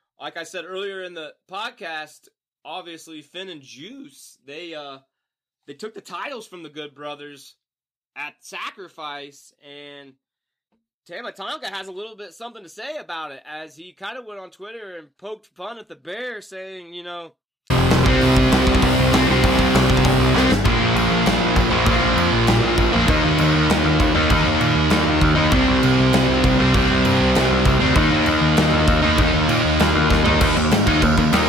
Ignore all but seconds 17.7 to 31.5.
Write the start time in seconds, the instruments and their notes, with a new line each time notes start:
Already playing: distorted electric guitar F2 C3 F3
17.75 picked electric bass F1
17.90 picked electric bass F1, snare, open hi-hat
18.05 picked electric bass C2, distorted electric guitar C3 G3 C4, kick
18.21 picked electric bass C2, open hi-hat
18.37 kick
18.51 picked electric bass C2, snare, open hi-hat
18.67 picked electric bass C2, kick
18.75 kick
18.82 picked electric bass C2, kick, open hi-hat
18.99 picked electric bass C2
19.12 picked electric bass C2, distorted electric guitar C3 G3 C4, snare, open hi-hat
19.27 picked electric bass C2, distorted electric guitar C3 G3 C4
19.44 picked electric bass C2, kick, open hi-hat
19.59 kick
19.74 picked electric bass C2, snare, open hi-hat
19.90 picked electric bass C2, kick
19.97 kick
20.05 picked electric bass G1, kick, open hi-hat
20.19 picked electric bass C2
20.34 picked electric bass C2, distorted electric guitar C3 G3 C4, snare
20.50 picked electric bass G#1, snare
20.64 picked electric bass A#1, distorted electric guitar A#2 F3 A#3, kick, crash
20.80 picked electric bass A#1
20.95 picked electric bass A#1, crash
21.10 picked electric bass A#1
21.26 picked electric bass A#1, snare, crash
21.40 picked electric bass A#1
21.56 picked electric bass A#1, kick, crash
21.70 picked electric bass A#1, distorted electric guitar A#2 F3 A#3
21.85 picked electric bass A#1, distorted electric guitar A#2 F3 A#3, kick, crash
22.02 picked electric bass A#1
22.16 picked electric bass F2, crash
22.32 picked electric bass A#1
22.47 picked electric bass A#1, snare, crash
22.62 picked electric bass A#1
22.78 picked electric bass A#1, kick, crash
22.93 picked electric bass A#1, distorted electric guitar A#2 F3 A#3
23.07 picked electric bass D#2, distorted electric guitar D#3 A#3 D#4, kick, crash
23.24 picked electric bass D#2
23.38 picked electric bass D#2, crash
23.54 picked electric bass D#2
23.69 picked electric bass D#2, snare, crash
23.84 picked electric bass D#2
24.00 picked electric bass D#2, kick, crash
24.15 picked electric bass D#2, distorted electric guitar D#3 A#3 D#4
24.30 picked electric bass D#2, distorted electric guitar D#3 A#3 D#4, kick, crash
24.45 picked electric bass D#2
24.60 picked electric bass A#2, crash
24.75 picked electric bass D#2
24.90 picked electric bass D#2, snare, crash
25.06 picked electric bass D#2
25.21 picked electric bass D#2, kick, crash
25.35 picked electric bass D#2, distorted electric guitar D#3 A#3 D#4
25.51 picked electric bass C2, distorted electric guitar C3 G3 C4, kick, crash
25.67 picked electric bass C2
25.83 picked electric bass C2, crash
25.99 picked electric bass C2
26.13 picked electric bass C2, snare, crash
26.28 picked electric bass C2
26.44 picked electric bass C2, kick, crash
26.59 picked electric bass C2, distorted electric guitar C3 G3 C4
26.74 picked electric bass C2, distorted electric guitar C3 G3 C4, kick, crash
26.91 picked electric bass C2
27.05 picked electric bass G2, crash
27.20 picked electric bass C2
27.35 picked electric bass C2, snare, crash
27.50 picked electric bass C2
27.65 picked electric bass C2, kick, crash
27.80 picked electric bass D2, distorted electric guitar C3 G3 C4
27.95 picked electric bass D#2, distorted electric guitar D#3 A#3 D#4, kick, crash
28.12 picked electric bass D#2
28.26 picked electric bass D#2, crash
28.41 picked electric bass D#2
28.57 picked electric bass D#2, snare, crash
28.73 picked electric bass D#2
28.88 picked electric bass D#2, kick, crash
29.02 picked electric bass D#2, distorted electric guitar D#3 A#3 D#4
29.18 picked electric bass D#2, distorted electric guitar D#3 A#3 D#4, kick, crash
29.33 picked electric bass D#2
29.48 picked electric bass A#2, crash
29.64 picked electric bass D#2
29.79 picked electric bass D#2, snare, crash
29.95 picked electric bass D#2
30.10 picked electric bass D#2, kick, snare
30.24 picked electric bass D#2, distorted electric guitar D#3 A#3 D#4, floor tom
30.41 picked electric bass D#2, distorted electric guitar D#3 A#3 D#4, kick, crash
30.56 picked electric bass D#2, distorted electric guitar D#3 A#3, crash
30.71 picked electric bass G#2, distorted electric guitar D#3 A#3, snare, crash
30.86 picked electric bass D#2, distorted electric guitar D#3 A#3 D#4, kick, crash
31.02 picked electric bass D#2, distorted electric guitar D#3 A#3, kick, crash
31.17 picked electric bass D#2, distorted electric guitar D#3 A#3, kick, crash
31.32 picked electric bass D#2, distorted electric guitar D#3 A#3 D#4, snare, crash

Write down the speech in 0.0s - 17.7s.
like I said earlier in the podcast, obviously Finn and Juice, they, uh, they took the titles from the Good Brothers at Sacrifice and Tama Tonga has a little bit something to say about it as he kind of went on Twitter and poked fun at the Bear, saying, you know,